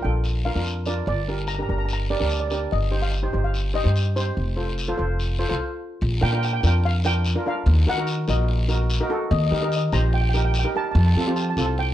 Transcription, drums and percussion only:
0.24 short guiro medium
0.24 long guiro medium
0.65 short guiro medium
0.86 short guiro medium
1.06 long guiro medium
1.47 short guiro medium
1.89 short guiro medium
1.89 long guiro medium
2.30 short guiro medium
2.50 short guiro medium
2.71 long guiro medium
3.13 short guiro medium
3.54 short guiro medium
3.54 long guiro medium
3.96 short guiro medium
4.16 short guiro medium
4.37 long guiro medium
4.78 short guiro medium
5.19 short guiro medium
5.19 long guiro medium
6.01 long guiro medium
6.43 short guiro medium
6.63 short guiro medium
6.84 long guiro medium
7.04 short guiro medium
7.25 short guiro medium
7.66 long guiro medium
8.07 short guiro medium
8.28 short guiro medium
8.49 long guiro medium
8.69 short guiro medium
8.90 short guiro medium
9.31 long guiro medium
9.72 short guiro medium
9.93 short guiro medium
10.13 long guiro medium
10.34 short guiro medium
10.54 short guiro medium
10.95 long guiro medium
11.36 short guiro medium
11.57 short guiro medium
11.78 long guiro medium

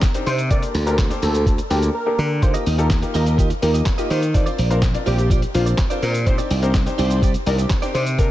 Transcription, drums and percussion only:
0.02 kick loud
0.02 snare loud
0.02 clap loud
0.02 closed hi-hat medium
0.02 shaker medium
0.14 closed hi-hat medium
0.14 shaker medium
0.27 open hi-hat medium
0.27 shaker soft
0.38 closed hi-hat medium
0.38 shaker medium
0.50 kick loud
0.50 closed hi-hat medium
0.50 shaker medium
0.63 closed hi-hat medium
0.63 shaker medium
0.75 open hi-hat medium
0.75 shaker soft
0.87 closed hi-hat medium
0.87 shaker medium
0.98 kick loud
0.98 snare loud
0.98 clap loud
0.98 closed hi-hat medium
0.98 shaker medium
1.10 closed hi-hat medium
1.10 shaker medium
1.22 open hi-hat medium
1.22 shaker medium
1.34 closed hi-hat medium
1.34 shaker medium
1.46 kick loud
1.46 closed hi-hat medium
1.46 shaker medium
1.58 closed hi-hat medium
1.58 shaker medium
1.70 open hi-hat medium
1.70 shaker medium
1.82 closed hi-hat medium
1.82 shaker medium
2.42 kick loud
2.42 closed hi-hat medium
2.42 shaker medium
2.54 closed hi-hat medium
2.54 shaker medium
2.66 open hi-hat medium
2.66 shaker soft
2.79 closed hi-hat medium
2.79 shaker medium
2.90 kick loud
2.90 snare loud
2.90 clap loud
2.90 closed hi-hat medium
2.90 shaker medium
3.02 closed hi-hat medium
3.02 shaker medium
3.14 open hi-hat medium
3.14 shaker medium
3.26 closed hi-hat medium
3.26 shaker medium
3.38 kick loud
3.38 closed hi-hat medium
3.38 shaker medium
3.50 closed hi-hat medium
3.50 shaker soft
3.62 open hi-hat medium
3.62 shaker medium
3.74 closed hi-hat medium
3.74 shaker medium
3.85 kick loud
3.85 snare loud
3.85 clap loud
3.85 closed hi-hat medium
3.85 shaker medium
3.98 closed hi-hat medium
3.98 shaker medium
4.10 open hi-hat medium
4.10 shaker medium
4.22 closed hi-hat medium
4.22 shaker medium
4.34 kick loud
4.34 closed hi-hat medium
4.34 shaker medium
4.46 closed hi-hat medium
4.46 shaker medium
4.58 open hi-hat medium
4.58 shaker soft
4.71 closed hi-hat medium
4.71 shaker medium
4.82 kick loud
4.82 snare loud
4.82 clap loud
4.82 closed hi-hat medium
4.82 shaker medium
4.94 closed hi-hat medium
4.94 shaker medium
5.06 open hi-hat medium
5.06 shaker medium
5.18 closed hi-hat medium
5.18 shaker medium
5.30 kick loud
5.30 closed hi-hat medium
5.30 shaker medium
5.42 closed hi-hat soft
5.42 shaker medium
5.54 open hi-hat medium
5.54 shaker medium
5.67 closed hi-hat medium
5.67 shaker medium
5.77 kick loud
5.77 snare loud
5.77 clap loud
5.77 closed hi-hat medium
5.77 shaker medium
5.90 closed hi-hat medium
5.90 shaker medium
6.03 open hi-hat medium
6.03 shaker medium
6.14 closed hi-hat medium
6.14 shaker medium
6.26 kick loud
6.26 closed hi-hat medium
6.26 shaker medium
6.38 closed hi-hat medium
6.38 shaker medium
6.51 open hi-hat medium
6.51 shaker medium
6.63 closed hi-hat medium
6.63 shaker medium
6.74 kick loud
6.74 snare loud
6.74 clap loud
6.74 closed hi-hat medium
6.74 shaker medium
6.87 closed hi-hat medium
6.87 shaker medium
6.98 open hi-hat medium
6.98 shaker medium
7.11 closed hi-hat medium
7.11 shaker medium
7.22 kick loud
7.22 closed hi-hat medium
7.22 shaker medium
7.34 closed hi-hat medium
7.34 shaker medium
7.46 open hi-hat medium
7.46 shaker medium
7.59 closed hi-hat medium
7.59 shaker medium
7.70 kick loud
7.70 snare loud
7.70 clap loud
7.70 closed hi-hat medium
7.70 shaker medium
7.82 closed hi-hat medium
7.82 shaker medium
7.95 open hi-hat medium
7.95 shaker medium
8.06 closed hi-hat medium
8.06 shaker medium
8.19 kick loud
8.19 closed hi-hat medium
8.19 shaker medium

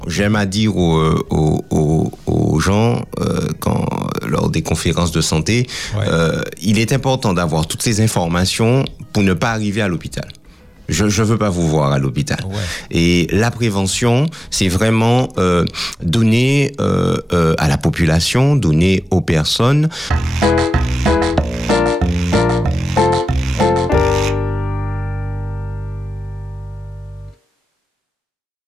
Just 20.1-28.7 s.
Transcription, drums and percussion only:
20.10 bombo low medium
20.10 bombo rim medium
20.10 high conga soft
20.10 high timbale medium
20.10 long guiro medium
20.42 bombo rim medium
20.42 high conga medium
20.42 high timbale medium
20.42 short guiro medium
20.58 bombo rim medium
20.58 high timbale medium
20.58 short guiro medium
20.74 bombo low medium
20.74 bombo rim medium
20.74 high conga soft
20.74 high timbale medium
20.74 long guiro medium
21.05 bombo low medium
21.05 bombo rim medium
21.05 high conga medium
21.05 high timbale medium
21.05 short guiro medium
21.22 bombo rim medium
21.22 high timbale medium
21.22 short guiro medium
21.38 bombo low medium
21.38 bombo rim medium
21.38 long guiro medium
21.69 bombo rim medium
21.69 high conga medium
21.69 short guiro medium
21.86 bombo rim medium
21.86 short guiro medium
22.01 bombo low medium
22.01 bombo rim medium
22.01 high conga soft
22.01 long guiro medium
22.33 bombo rim medium
22.33 high conga medium
22.33 short guiro medium
22.49 bombo rim medium
22.49 short guiro medium
22.65 bombo low medium
22.65 bombo rim medium
22.65 high conga soft
22.65 long guiro medium
22.97 bombo rim medium
22.97 high conga medium
22.97 short guiro medium
23.12 bombo rim medium
23.12 short guiro medium
23.28 bombo low medium
23.28 bombo rim medium
23.28 high conga soft
23.28 long guiro medium
23.60 bombo rim medium
23.60 high conga medium
23.60 short guiro medium
23.76 bombo rim medium
23.76 short guiro medium
23.92 bombo low medium
23.92 low conga loud
23.92 long guiro medium

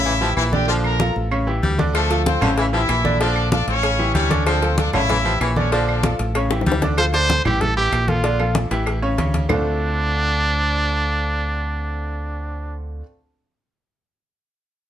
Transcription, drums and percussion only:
0.06 high conga soft
0.21 high conga soft
0.37 high conga soft
0.37 claves medium
0.53 high conga medium
0.69 high conga soft
0.84 high conga soft
0.84 claves medium
1.00 high conga loud
1.16 high conga soft
1.32 high conga soft
1.32 claves medium
1.48 high conga soft
1.63 high conga medium
1.79 high conga loud
1.95 cowbell loud
1.95 high conga soft
1.95 claves medium
2.11 cowbell medium
2.11 high conga soft
2.26 cowbell medium
2.26 high conga loud
2.42 high conga soft
2.42 low conga medium
2.42 claves medium
2.58 cowbell medium
2.58 high conga soft
2.73 high conga soft
2.89 cowbell medium
2.89 high conga soft
2.89 claves medium
3.05 high conga medium
3.20 cowbell loud
3.20 high conga soft
3.36 high conga soft
3.36 claves medium
3.52 cowbell medium
3.52 high conga loud
3.68 cowbell medium
3.68 high conga soft
3.83 cowbell medium
3.83 high conga soft
3.83 claves medium
3.99 high conga soft
4.15 cowbell medium
4.15 high conga medium
4.31 cowbell medium
4.31 high conga loud
4.46 cowbell loud
4.46 high conga soft
4.46 claves medium
4.62 cowbell medium
4.62 high conga soft
4.78 cowbell medium
4.78 high conga loud
4.93 high conga soft
4.93 low conga medium
4.93 claves medium
5.09 cowbell loud
5.09 high conga soft
5.09 low conga medium
5.25 high conga soft
5.41 cowbell medium
5.41 high conga soft
5.41 claves medium
5.56 high conga medium
5.72 cowbell loud
5.72 high conga soft
5.88 high conga soft
5.88 claves medium
6.03 cowbell medium
6.03 high conga loud
6.19 cowbell medium
6.19 high conga soft
6.35 cowbell loud
6.35 high conga soft
6.35 claves medium
6.51 high bongo loud
6.51 high conga soft
6.61 low bongo medium
6.66 cowbell medium
6.66 high conga medium
6.72 low bongo loud
6.82 cowbell medium
6.82 low bongo medium
6.82 high conga medium
6.97 cowbell loud
6.97 high conga soft
6.97 claves medium
7.14 cowbell medium
7.14 high conga soft
7.29 cowbell medium
7.29 high conga loud
7.45 high conga soft
7.45 low conga medium
7.45 claves medium
7.61 cowbell medium
7.61 high conga soft
7.61 low conga medium
7.77 high conga soft
7.92 cowbell medium
7.92 high conga soft
7.92 claves medium
8.08 high conga medium
8.24 cowbell loud
8.24 high conga soft
8.39 high conga soft
8.39 claves medium
8.55 cowbell medium
8.55 high conga loud
8.71 cowbell medium
8.71 high conga soft
8.86 cowbell medium
8.86 high conga soft
8.86 claves medium
9.03 high conga soft
9.18 cowbell medium
9.18 high conga medium
9.34 cowbell medium
9.34 high conga medium
9.49 low bongo loud
9.49 low conga loud
9.49 claves loud

